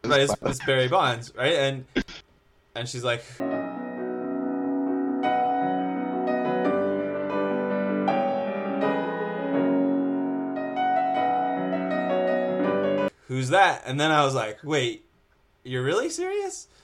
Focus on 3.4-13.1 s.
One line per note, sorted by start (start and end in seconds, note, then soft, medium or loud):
3.40 3.52 A#1 medium
3.40 3.52 A#2 soft
3.40 3.52 C#4 medium
3.40 3.53 E4 soft
3.40 3.53 F#4 soft
3.40 3.53 C#5 medium
3.40 3.51 D#5 medium
3.40 3.51 E5 medium
3.51 5.19 B1 medium
3.51 4.82 D#5 medium
3.77 4.10 B3 soft
3.97 4.15 D#4 soft
3.97 4.16 F#4 soft
4.21 4.53 F#2 soft
4.42 4.74 B3 soft
4.64 4.96 F#2 soft
4.87 5.03 D#4 soft
4.87 5.03 F#4 soft
5.08 5.25 B3 soft
5.23 6.62 B1 medium
5.23 6.28 B4 medium
5.23 6.26 D#5 medium
5.23 6.31 F#5 loud
5.42 5.71 F#2 soft
5.61 5.89 F#3 medium
5.78 6.06 D#4 medium
5.96 6.24 B3 medium
6.13 6.41 F#4 medium
6.27 6.58 B3 medium
6.27 6.46 D#5 medium
6.45 6.63 F#3 medium
6.45 6.63 B4 medium
6.64 8.07 G1 medium
6.64 8.07 G2 medium
6.64 7.29 G4 medium
6.64 7.28 B4 medium
6.64 7.33 D5 loud
6.81 7.09 D3 medium
6.99 7.26 G3 medium
7.15 7.30 D4 medium
7.30 7.63 G3 medium
7.30 8.06 D4 medium
7.30 8.06 G4 medium
7.30 8.09 B4 loud
7.51 7.83 B3 medium
7.70 8.02 G3 medium
7.89 8.10 D3 medium
8.08 8.82 E1 medium
8.08 8.82 E2 medium
8.08 8.80 C#5 medium
8.08 8.80 E5 medium
8.08 8.84 G5 loud
8.30 8.59 B2 medium
8.47 8.77 G3 medium
8.65 8.84 C#4 medium
8.81 9.58 F2 medium
8.81 9.55 G#4 medium
8.81 9.55 B4 medium
8.81 9.59 D#5 loud
9.02 9.33 F3 medium
9.20 9.52 G#3 medium
9.37 9.53 C#4 medium
9.51 11.11 F#2 medium
9.51 11.12 F#3 soft
9.51 11.12 A#3 medium
9.51 11.13 C#4 soft
9.51 10.58 C#5 medium
9.55 11.13 F#1 medium
9.55 10.54 F#4 medium
9.55 10.55 A#4 medium
10.56 10.79 D#5 medium
10.76 10.99 F#5 loud
10.96 11.18 E5 medium
11.14 12.60 B1 medium
11.14 11.70 B4 medium
11.14 11.70 D#5 medium
11.14 11.73 F#5 loud
11.36 11.67 F#2 medium
11.56 11.86 F#3 medium
11.72 12.04 D#4 medium
11.72 11.92 E5 medium
11.91 12.22 B3 soft
11.91 12.10 D#5 loud
12.09 12.40 F#4 medium
12.09 12.29 C#5 medium
12.27 12.59 B3 medium
12.27 12.64 D#5 loud
12.48 12.66 F#3 medium
12.59 13.08 G2 medium
12.59 12.82 D5 medium
12.64 13.08 G1 medium
12.64 12.82 G4 medium
12.64 12.82 B4 medium
12.83 13.08 D3 medium
12.83 13.01 C#5 medium
12.98 13.08 G3 medium
12.98 13.08 B4 loud